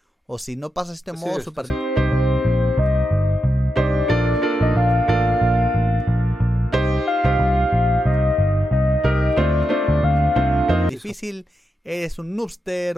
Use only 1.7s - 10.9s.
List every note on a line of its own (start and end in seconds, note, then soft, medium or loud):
1.70 1.96 D#4 medium
1.70 1.96 G4 medium
1.70 1.97 C5 medium
1.70 2.08 C5 loud
1.96 2.07 C2 medium
1.96 2.80 D#4 medium
1.96 2.81 G4 medium
1.96 2.81 C5 medium
2.11 2.35 C2 loud
2.11 2.80 C5 loud
2.45 2.68 A#1 medium
2.77 3.01 C2 loud
2.77 3.44 D#5 loud
3.11 3.34 G1 medium
3.43 3.67 C2 loud
3.76 4.00 C2 medium
3.76 3.98 D#4 medium
3.76 3.99 G4 medium
3.76 3.99 C5 medium
3.76 4.57 D5 loud
4.08 4.33 A#1 loud
4.08 4.31 A#3 medium
4.08 4.31 D4 medium
4.08 4.32 F4 medium
4.08 4.32 A4 medium
4.08 4.32 D5 medium
4.42 4.86 A#3 medium
4.42 4.86 D4 medium
4.42 4.86 F4 medium
4.42 4.86 A4 medium
4.42 4.86 D5 medium
4.61 4.71 A#1 loud
4.61 4.75 D#5 loud
4.75 4.99 A#1 loud
4.75 6.37 F5 loud
5.08 5.32 A1 medium
5.08 5.95 A#3 medium
5.08 5.95 D4 medium
5.08 5.95 F4 medium
5.08 5.95 A4 medium
5.08 5.95 D5 medium
5.41 5.65 A#1 loud
5.74 5.98 A1 loud
6.07 6.31 A#1 loud
6.40 6.64 A#1 loud
6.72 6.97 C2 medium
6.72 7.05 D#4 medium
6.72 7.05 G4 medium
6.72 7.06 C5 loud
7.07 8.02 F5 loud
7.24 7.35 C2 loud
7.24 8.08 D#4 medium
7.24 8.08 G4 medium
7.24 8.09 C5 medium
7.39 7.63 C2 loud
7.72 7.96 A#1 medium
8.05 8.29 C2 loud
8.05 8.67 D#5 loud
8.38 8.62 G1 medium
8.71 8.95 C2 loud
8.71 9.40 D#5 loud
9.04 9.28 C2 loud
9.04 9.26 D#4 medium
9.04 9.26 G4 medium
9.04 9.27 A#4 medium
9.36 9.61 D2 loud
9.36 9.59 A3 medium
9.36 9.59 C4 medium
9.36 9.59 D4 medium
9.36 9.60 F4 medium
9.36 9.60 C5 medium
9.36 9.70 D5 loud
9.69 10.13 A3 medium
9.69 10.13 C4 medium
9.69 10.13 D4 medium
9.69 10.13 F4 medium
9.69 10.14 C5 medium
9.69 10.05 D5 loud
9.88 9.99 D2 loud
10.03 10.27 D2 loud
10.03 10.72 F5 loud
10.35 10.59 C2 medium
10.35 10.68 A3 medium
10.35 10.67 C4 medium
10.35 10.69 D4 medium
10.35 10.68 F4 medium
10.35 10.68 C5 medium
10.68 10.89 F2 loud
10.68 10.89 A#3 medium
10.68 10.89 C4 medium
10.68 10.89 D#4 medium
10.68 10.89 F4 medium
10.68 10.89 C5 medium
10.68 10.89 D#5 loud